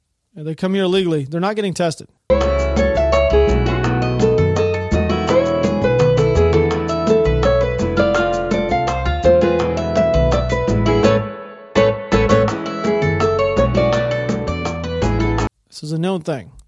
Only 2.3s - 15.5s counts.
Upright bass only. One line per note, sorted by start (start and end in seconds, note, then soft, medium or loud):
2.30 2.89 C#2 medium
2.95 3.28 C#2 loud
3.31 3.47 C#2 medium
3.49 4.33 B1 loud
4.38 4.88 F#2 medium
4.92 5.76 E2 medium
5.82 6.32 B1 loud
6.35 7.20 E2 medium
7.25 7.76 B1 medium
7.79 8.64 F1 medium
8.69 9.03 C2 medium
9.06 9.22 D2 medium
9.24 10.08 E2 medium
10.14 10.64 B1 medium
10.67 11.01 A1 loud
11.04 11.17 A1 loud
11.76 11.90 A1 medium
12.12 12.26 A1 medium
12.30 12.44 A1 loud
13.02 13.53 F#1 loud
13.57 14.41 B1 medium
14.47 14.98 E2 loud
15.02 15.47 A1 medium